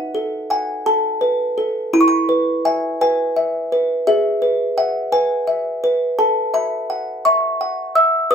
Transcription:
0, 0, Header, 1, 2, 480
1, 0, Start_track
1, 0, Key_signature, 4, "major"
1, 0, Tempo, 715990
1, 1303, Time_signature, 6, 3, 24, 8
1, 1782, Tempo, 705053
1, 5652, End_track
2, 0, Start_track
2, 0, Title_t, "Music box"
2, 0, Program_c, 0, 10
2, 0, Note_on_c, 0, 63, 67
2, 0, Note_on_c, 0, 78, 95
2, 98, Note_on_c, 0, 69, 49
2, 318, Note_off_c, 0, 78, 0
2, 337, Note_on_c, 0, 78, 53
2, 341, Note_on_c, 0, 80, 88
2, 480, Note_off_c, 0, 69, 0
2, 569, Note_off_c, 0, 80, 0
2, 578, Note_on_c, 0, 69, 56
2, 578, Note_on_c, 0, 81, 93
2, 721, Note_off_c, 0, 78, 0
2, 812, Note_on_c, 0, 71, 53
2, 964, Note_off_c, 0, 69, 0
2, 1057, Note_on_c, 0, 69, 55
2, 1203, Note_off_c, 0, 71, 0
2, 1276, Note_off_c, 0, 63, 0
2, 1277, Note_off_c, 0, 81, 0
2, 1296, Note_on_c, 0, 64, 66
2, 1298, Note_on_c, 0, 83, 98
2, 1302, Note_off_c, 0, 69, 0
2, 1345, Note_on_c, 0, 85, 78
2, 1348, Note_off_c, 0, 83, 0
2, 1393, Note_on_c, 0, 83, 100
2, 1395, Note_off_c, 0, 85, 0
2, 1534, Note_on_c, 0, 71, 53
2, 1765, Note_off_c, 0, 83, 0
2, 1778, Note_on_c, 0, 76, 52
2, 1779, Note_on_c, 0, 80, 90
2, 1923, Note_off_c, 0, 71, 0
2, 2012, Note_off_c, 0, 80, 0
2, 2023, Note_on_c, 0, 71, 54
2, 2025, Note_on_c, 0, 80, 99
2, 2165, Note_off_c, 0, 76, 0
2, 2263, Note_on_c, 0, 76, 55
2, 2408, Note_off_c, 0, 71, 0
2, 2507, Note_on_c, 0, 71, 54
2, 2648, Note_off_c, 0, 76, 0
2, 2714, Note_off_c, 0, 64, 0
2, 2718, Note_off_c, 0, 80, 0
2, 2744, Note_on_c, 0, 76, 91
2, 2746, Note_off_c, 0, 71, 0
2, 2746, Note_on_c, 0, 68, 66
2, 2981, Note_on_c, 0, 71, 48
2, 3204, Note_off_c, 0, 76, 0
2, 3223, Note_on_c, 0, 76, 52
2, 3224, Note_on_c, 0, 78, 87
2, 3366, Note_off_c, 0, 71, 0
2, 3454, Note_off_c, 0, 78, 0
2, 3460, Note_on_c, 0, 71, 55
2, 3461, Note_on_c, 0, 80, 97
2, 3608, Note_off_c, 0, 76, 0
2, 3699, Note_on_c, 0, 76, 54
2, 3846, Note_off_c, 0, 71, 0
2, 3946, Note_on_c, 0, 71, 52
2, 4084, Note_off_c, 0, 76, 0
2, 4154, Note_off_c, 0, 80, 0
2, 4156, Note_off_c, 0, 68, 0
2, 4184, Note_off_c, 0, 71, 0
2, 4184, Note_on_c, 0, 69, 69
2, 4184, Note_on_c, 0, 81, 91
2, 4414, Note_off_c, 0, 81, 0
2, 4423, Note_on_c, 0, 76, 49
2, 4426, Note_on_c, 0, 83, 90
2, 4669, Note_on_c, 0, 78, 55
2, 4809, Note_off_c, 0, 76, 0
2, 4887, Note_off_c, 0, 83, 0
2, 4909, Note_on_c, 0, 85, 102
2, 4912, Note_on_c, 0, 76, 60
2, 5050, Note_off_c, 0, 78, 0
2, 5152, Note_on_c, 0, 78, 56
2, 5290, Note_off_c, 0, 76, 0
2, 5365, Note_off_c, 0, 85, 0
2, 5387, Note_on_c, 0, 88, 100
2, 5388, Note_on_c, 0, 76, 57
2, 5530, Note_off_c, 0, 78, 0
2, 5596, Note_off_c, 0, 69, 0
2, 5615, Note_off_c, 0, 88, 0
2, 5625, Note_off_c, 0, 76, 0
2, 5627, Note_on_c, 0, 71, 69
2, 5628, Note_on_c, 0, 87, 110
2, 5652, Note_off_c, 0, 71, 0
2, 5652, Note_off_c, 0, 87, 0
2, 5652, End_track
0, 0, End_of_file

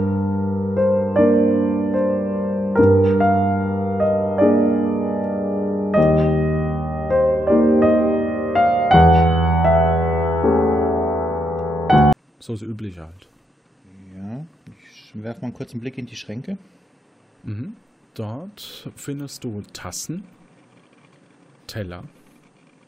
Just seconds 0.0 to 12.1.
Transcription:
0, 0, Header, 1, 2, 480
1, 0, Start_track
1, 0, Tempo, 785340
1, 1192, Tempo, 839161
1, 1664, Time_signature, 4, 2, 24, 8
1, 2152, Tempo, 779221
1, 3592, Tempo, 759494
1, 4552, Tempo, 731707
1, 5992, Tempo, 764331
1, 6952, Tempo, 710900
1, 7572, End_track
2, 0, Start_track
2, 0, Title_t, "Grand piano"
2, 0, Program_c, 0, 0
2, 0, Control_c, 0, 64, 127
2, 0, Note_on_c, 0, 43, 40
2, 0, Note_on_c, 0, 70, 46
2, 468, Note_on_c, 0, 72, 49
2, 469, Note_off_c, 0, 70, 0
2, 707, Note_on_c, 0, 74, 56
2, 713, Note_off_c, 0, 72, 0
2, 722, Note_on_c, 0, 58, 30
2, 724, Note_on_c, 0, 70, 35
2, 725, Note_on_c, 0, 62, 27
2, 1184, Note_on_c, 0, 72, 45
2, 1188, Note_off_c, 0, 74, 0
2, 1626, Note_off_c, 0, 43, 0
2, 1644, Note_off_c, 0, 58, 0
2, 1644, Note_off_c, 0, 70, 0
2, 1645, Note_off_c, 0, 62, 0
2, 1652, Note_on_c, 0, 70, 56
2, 1660, Note_off_c, 0, 72, 0
2, 1671, Note_on_c, 0, 43, 40
2, 1675, Control_c, 0, 64, 0
2, 1803, Control_c, 0, 64, 127
2, 1909, Note_on_c, 0, 77, 58
2, 1912, Note_off_c, 0, 70, 0
2, 2380, Note_on_c, 0, 75, 51
2, 2389, Note_off_c, 0, 77, 0
2, 2616, Note_on_c, 0, 74, 51
2, 2625, Note_off_c, 0, 75, 0
2, 2631, Note_on_c, 0, 58, 32
2, 2634, Note_on_c, 0, 68, 34
2, 2635, Note_on_c, 0, 62, 31
2, 3105, Note_off_c, 0, 74, 0
2, 3568, Note_off_c, 0, 58, 0
2, 3569, Note_off_c, 0, 68, 0
2, 3570, Note_off_c, 0, 62, 0
2, 3572, Note_off_c, 0, 43, 0
2, 3574, Note_on_c, 0, 75, 66
2, 3595, Note_on_c, 0, 39, 43
2, 3604, Control_c, 0, 64, 0
2, 3709, Control_c, 0, 64, 127
2, 4308, Note_off_c, 0, 75, 0
2, 4311, Note_on_c, 0, 72, 56
2, 4542, Note_on_c, 0, 74, 52
2, 4550, Note_off_c, 0, 72, 0
2, 4557, Note_on_c, 0, 58, 36
2, 4561, Note_on_c, 0, 67, 36
2, 4563, Note_on_c, 0, 63, 33
2, 4771, Note_on_c, 0, 75, 62
2, 4788, Note_off_c, 0, 74, 0
2, 5253, Note_on_c, 0, 77, 65
2, 5258, Note_off_c, 0, 75, 0
2, 5483, Note_off_c, 0, 39, 0
2, 5484, Note_off_c, 0, 58, 0
2, 5486, Note_off_c, 0, 67, 0
2, 5486, Note_on_c, 0, 78, 78
2, 5487, Note_off_c, 0, 63, 0
2, 5500, Note_off_c, 0, 77, 0
2, 5504, Note_on_c, 0, 40, 54
2, 5518, Control_c, 0, 64, 0
2, 5617, Control_c, 0, 64, 127
2, 5969, Note_on_c, 0, 76, 67
2, 5981, Note_off_c, 0, 78, 0
2, 6464, Note_on_c, 0, 57, 38
2, 6464, Note_on_c, 0, 61, 36
2, 6467, Note_on_c, 0, 67, 37
2, 7185, Note_off_c, 0, 76, 0
2, 7404, Note_off_c, 0, 57, 0
2, 7404, Note_off_c, 0, 61, 0
2, 7406, Note_off_c, 0, 40, 0
2, 7406, Note_off_c, 0, 67, 0
2, 7416, Note_on_c, 0, 78, 77
2, 7435, Note_on_c, 0, 38, 54
2, 7447, Control_c, 0, 64, 0
2, 7551, Control_c, 0, 64, 127
2, 7572, Note_off_c, 0, 38, 0
2, 7572, Note_off_c, 0, 78, 0
2, 7572, End_track
0, 0, End_of_file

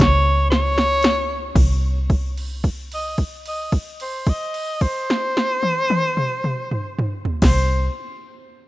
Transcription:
0, 0, Header, 1, 4, 480
1, 0, Start_track
1, 0, Key_signature, -3, "minor"
1, 0, Tempo, 1036269
1, 717, Time_signature, 12, 3, 24, 8
1, 717, Tempo, 1086957
1, 3865, End_track
2, 0, Start_track
2, 0, Title_t, "Tenor saxophone"
2, 0, Program_c, 0, 66
2, 0, Note_on_c, 0, 73, 100
2, 223, Note_off_c, 0, 73, 0
2, 233, Note_on_c, 0, 73, 107
2, 705, Note_off_c, 0, 73, 0
2, 1332, Note_on_c, 0, 75, 74
2, 1437, Note_off_c, 0, 75, 0
2, 1571, Note_on_c, 0, 75, 67
2, 1676, Note_off_c, 0, 75, 0
2, 1808, Note_on_c, 0, 72, 76
2, 1930, Note_on_c, 0, 75, 84
2, 1936, Note_off_c, 0, 72, 0
2, 2160, Note_on_c, 0, 72, 94
2, 2167, Note_off_c, 0, 75, 0
2, 3236, Note_off_c, 0, 72, 0
2, 3315, Note_on_c, 0, 72, 91
2, 3522, Note_off_c, 0, 72, 0
2, 3865, End_track
3, 0, Start_track
3, 0, Title_t, "Fingered electric bass"
3, 0, Program_c, 1, 33
3, 0, Note_on_c, 1, 37, 101
3, 700, Note_off_c, 1, 37, 0
3, 720, Note_on_c, 1, 36, 84
3, 3235, Note_off_c, 1, 36, 0
3, 3310, Note_on_c, 1, 36, 90
3, 3511, Note_off_c, 1, 36, 0
3, 3865, End_track
4, 0, Start_track
4, 0, Title_t, "Drums"
4, 0, Note_on_c, 9, 36, 79
4, 0, Note_on_c, 9, 42, 89
4, 6, Note_on_c, 9, 38, 83
4, 45, Note_off_c, 9, 36, 0
4, 45, Note_off_c, 9, 42, 0
4, 52, Note_off_c, 9, 38, 0
4, 240, Note_on_c, 9, 38, 83
4, 286, Note_off_c, 9, 38, 0
4, 360, Note_on_c, 9, 38, 65
4, 406, Note_off_c, 9, 38, 0
4, 475, Note_on_c, 9, 42, 64
4, 483, Note_on_c, 9, 38, 92
4, 522, Note_off_c, 9, 42, 0
4, 529, Note_off_c, 9, 38, 0
4, 720, Note_on_c, 9, 36, 91
4, 722, Note_on_c, 9, 49, 71
4, 764, Note_off_c, 9, 36, 0
4, 766, Note_off_c, 9, 49, 0
4, 960, Note_on_c, 9, 36, 61
4, 961, Note_on_c, 9, 49, 35
4, 1004, Note_off_c, 9, 36, 0
4, 1005, Note_off_c, 9, 49, 0
4, 1082, Note_on_c, 9, 57, 42
4, 1126, Note_off_c, 9, 57, 0
4, 1199, Note_on_c, 9, 36, 56
4, 1201, Note_on_c, 9, 49, 41
4, 1243, Note_off_c, 9, 36, 0
4, 1245, Note_off_c, 9, 49, 0
4, 1321, Note_on_c, 9, 57, 48
4, 1365, Note_off_c, 9, 57, 0
4, 1437, Note_on_c, 9, 49, 39
4, 1438, Note_on_c, 9, 36, 51
4, 1481, Note_off_c, 9, 49, 0
4, 1482, Note_off_c, 9, 36, 0
4, 1559, Note_on_c, 9, 57, 45
4, 1603, Note_off_c, 9, 57, 0
4, 1677, Note_on_c, 9, 49, 46
4, 1678, Note_on_c, 9, 36, 59
4, 1722, Note_off_c, 9, 36, 0
4, 1722, Note_off_c, 9, 49, 0
4, 1799, Note_on_c, 9, 57, 45
4, 1844, Note_off_c, 9, 57, 0
4, 1917, Note_on_c, 9, 49, 44
4, 1918, Note_on_c, 9, 36, 64
4, 1961, Note_off_c, 9, 49, 0
4, 1962, Note_off_c, 9, 36, 0
4, 2039, Note_on_c, 9, 57, 46
4, 2083, Note_off_c, 9, 57, 0
4, 2158, Note_on_c, 9, 49, 48
4, 2159, Note_on_c, 9, 36, 57
4, 2202, Note_off_c, 9, 49, 0
4, 2203, Note_off_c, 9, 36, 0
4, 2286, Note_on_c, 9, 38, 76
4, 2330, Note_off_c, 9, 38, 0
4, 2405, Note_on_c, 9, 38, 77
4, 2449, Note_off_c, 9, 38, 0
4, 2519, Note_on_c, 9, 48, 77
4, 2563, Note_off_c, 9, 48, 0
4, 2639, Note_on_c, 9, 48, 99
4, 2684, Note_off_c, 9, 48, 0
4, 2759, Note_on_c, 9, 47, 78
4, 2803, Note_off_c, 9, 47, 0
4, 2878, Note_on_c, 9, 47, 83
4, 2922, Note_off_c, 9, 47, 0
4, 2999, Note_on_c, 9, 45, 80
4, 3043, Note_off_c, 9, 45, 0
4, 3118, Note_on_c, 9, 45, 92
4, 3163, Note_off_c, 9, 45, 0
4, 3236, Note_on_c, 9, 43, 77
4, 3280, Note_off_c, 9, 43, 0
4, 3310, Note_on_c, 9, 49, 90
4, 3311, Note_on_c, 9, 36, 94
4, 3317, Note_on_c, 9, 38, 76
4, 3354, Note_off_c, 9, 49, 0
4, 3355, Note_off_c, 9, 36, 0
4, 3361, Note_off_c, 9, 38, 0
4, 3865, End_track
0, 0, End_of_file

